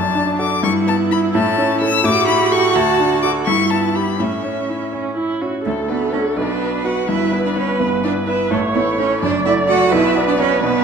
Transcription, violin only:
Already playing: A5
0.40 D6
0.64 C#6
0.88 A5
1.11 B5
1.35 A5
1.81 E6
2.05 D6
2.28 B5
2.52 C#6
2.76 A5
3.22 D6
3.46 C#6
3.70 A5
3.96 B5
4.20 E5
5.66 A4
5.89 B4
6.12 C#5
6.36 D5
6.84 F#5
7.08 E5
7.44 D5
7.56 C#5
7.80 B4
8.04 D5
8.27 E5
8.51 A4
8.74 B4
8.98 C#5
9.22 D5
9.45 E5
9.68 F#5
9.92 E5
10.28 D5
10.39 C#5
10.63 B4

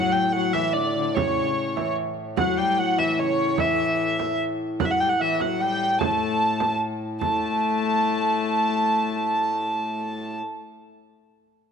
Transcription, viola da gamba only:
Already playing: F#3
0.34 F#3
0.54 E3
0.76 D3
0.96 D3
1.16 C#3
1.77 E3
2.38 F#3
2.58 G3
2.78 F#3
2.98 E3
3.18 C#3
3.59 E3
4.79 F#3
4.89 F#3
5.00 G3
5.21 E3
5.41 F#3
5.60 G3
6.00 A3
7.21 A3

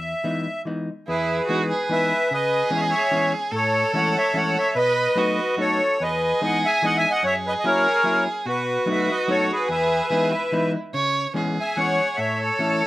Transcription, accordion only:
Already playing: E5
1.08 G#4 B4
1.91 B4 E5
2.33 B4 D#5
2.75 C#5 E5
2.81 D#5
2.89 C#5 E5
3.54 A4 C#5
3.95 C#5 F#5
4.17 C#5 E5
4.35 C#5 F#5
4.57 C#5 E5
4.75 B4 D#5
5.59 A4 C#5
6.01 B4 D#5
6.43 D#5 F#5
6.65 E5 G#5
6.84 D#5 F#5
6.96 E5 G#5
7.10 D#5 F#5
7.24 C#5 E5
7.47 B4 D#5
7.59 D#5
7.66 A#4 C#5
8.48 F#4 B4
8.90 B4 E5
9.10 B4 D#5
9.30 A4 C#5
9.52 G#4 B4
9.71 B4 E5
11.59 E5 G#5
11.76 C#5 F#5
12.17 C#5 E5
12.40 A4 C#5

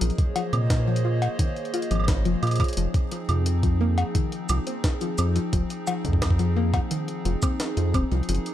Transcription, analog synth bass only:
0.01 A#1
0.53 A#2
1.91 G#1
2.25 F1
2.43 A#2
2.77 F1
3.29 F2
4.49 C2
5.18 F2
5.53 F1
6.05 F2
7.25 F1
7.77 F2
7.94 D#1
8.11 C2
8.29 F#1

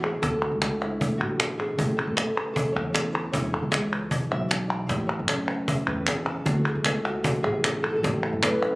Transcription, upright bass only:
Already playing: E2
0.22 D2
0.52 C#2
1.20 A1
1.78 A1
2.07 F#1
2.75 E2
3.34 E1
3.63 C#2
4.31 B1
4.90 A1
5.19 F#1
5.87 E2
6.46 D2
6.75 C#2
7.44 A1
8.03 A1
8.33 F#1

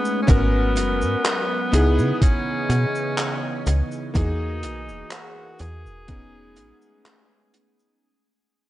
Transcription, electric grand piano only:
Already playing: B3 C#4 D#4 G#4
0.27 B3 C#4 F#4 A#4
1.72 B3 D#4 E4 G#4
4.14 A#3 D#4 F#4 G#4
6.08 B3 C#4 D#4 G#4

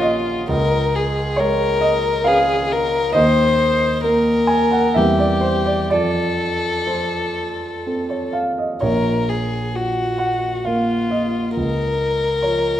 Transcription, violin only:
Already playing: F4
0.50 A#4
0.95 G#4
1.40 A#4
2.27 G#4
2.72 A#4
3.15 C5
4.05 A#4
4.96 G4
5.92 A4
8.83 A#4
9.29 G#4
9.75 F#4
10.66 F4
11.57 A#4

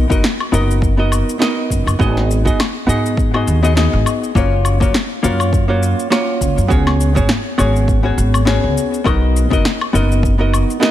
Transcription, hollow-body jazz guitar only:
0.10 B3 D#4 F#4 A#4 D#5
0.52 B3 D#4 F#4 A#4 D#5
0.97 B3 D#4 F#4 A#4 D#5
1.39 B3 D#4 F#4 A#4 D#5
1.99 B3 D#4 F#4 G#4 D#5
2.45 B3 D#4 F#4 G#4 D#5
2.87 B3 D#4 F#4 G#4 D#5
3.34 B3 D#4 F#4 G#4 D#5
3.63 B3 D#4 F#4 G#4 D#5
3.75 B3 D#4 F#4 G#4 D#5
4.35 A#3 C#4 F4 F#4 C#5
4.80 A#3 C#4 F4 F#4 C#5
5.23 A#3 C#4 F4 F#4 C#5
5.68 A#3 C#4 F4 F#4 C#5
6.10 A#3 C#4 F4 F#4 C#5
6.68 B3 C#4 F#4 G#4 C#5
7.15 B3 C#4 F#4 G#4 C#5
7.58 B3 C#4 F#4 G#4 C#5
8.03 B3 C#4 F#4 G#4 C#5
8.45 B3 C#4 F#4 G#4 C#5
9.04 B3 D#4 F#4 A#4 D#5
9.50 B3 D#4 F#4 A#4 D#5
9.93 B3 D#4 F#4 A#4 D#5
10.38 B3 D#4 F#4 A#4 D#5
10.80 B3 D#4 F#4 A#4 D#5

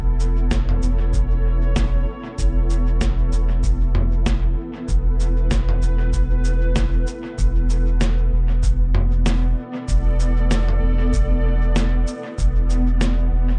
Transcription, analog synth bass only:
Already playing: E1
0.83 E1
2.39 E1
3.32 E1
4.89 E1
5.82 E1
7.38 E1
8.32 E1
9.88 E1
10.82 E1
12.38 E1
13.32 E1

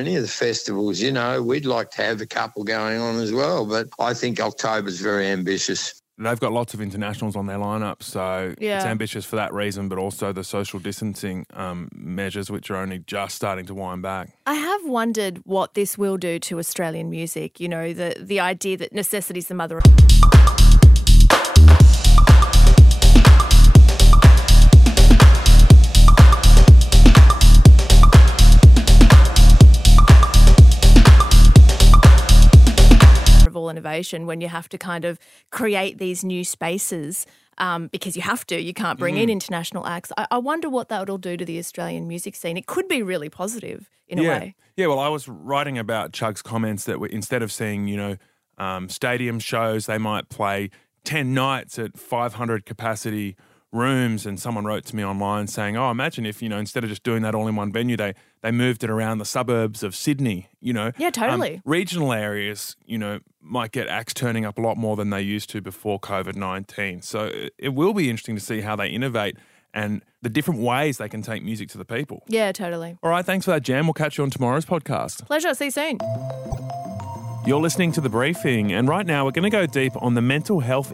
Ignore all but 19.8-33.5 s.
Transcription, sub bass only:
20.09 D#1
20.58 D#1
21.07 D#1
21.56 D#2
22.04 D#1
22.53 D#1
23.02 D#1
23.51 D#1
24.00 D#1
24.48 D#1
24.97 D#1
25.46 D#1
25.95 D#1
26.44 D#1
26.92 D#1
27.41 D#1
27.90 D#1
28.39 D#1
28.87 D#1
29.36 D#1
29.85 D#1
30.34 D#1
30.83 D#1
31.31 D#1
31.80 D#1
32.29 D#1
32.78 D#1
33.26 D#1

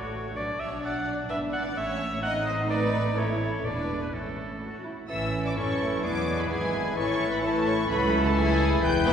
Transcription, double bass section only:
Already playing: A1
0.38 B1
1.30 G#1
1.76 A1
3.65 E1
4.14 A1
5.10 A1
5.57 F#1
6.03 E1
6.50 G#1
6.97 A1
7.90 C#2
8.83 E1

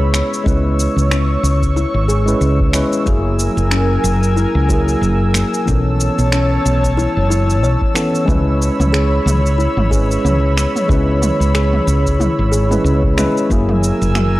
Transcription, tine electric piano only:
Already playing: G#3 C#4 E4 B4
0.44 G#3 C#4 E4 B4
2.26 G#3 C#4 E4 B4
2.74 G#3 C#4 E4 B4
3.05 F#3 A#3 E4 G#4
4.69 F#3 A#3 E4 G#4
5.66 E3 B3 C#4 A4
7.94 E3 B3 C#4 A4
8.25 G#3 C#4 E4 B4
9.89 G#3 C#4 E4 B4
10.88 G#3 C#4 E4 B4
12.70 G#3 C#4 E4 B4
13.17 G#3 C#4 E4 B4
13.50 F#3 A#3 E4 G#4

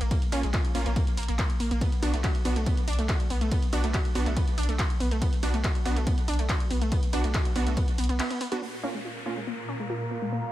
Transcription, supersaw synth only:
0.32 A#3 C#4 F4
0.75 A#3 C#4 F4
2.03 B3 D4 F#4
2.45 B3 D4 F#4
3.73 B3 D4 F#4
4.15 B3 D4 F#4
5.43 B3 D4 F#4
5.85 B3 D4 F#4
7.13 B3 D4 F#4
7.56 B3 D4 F#4
8.52 B3 D4 F#4
8.83 A#3 C#4 F4
9.26 A#3 C#4 F4

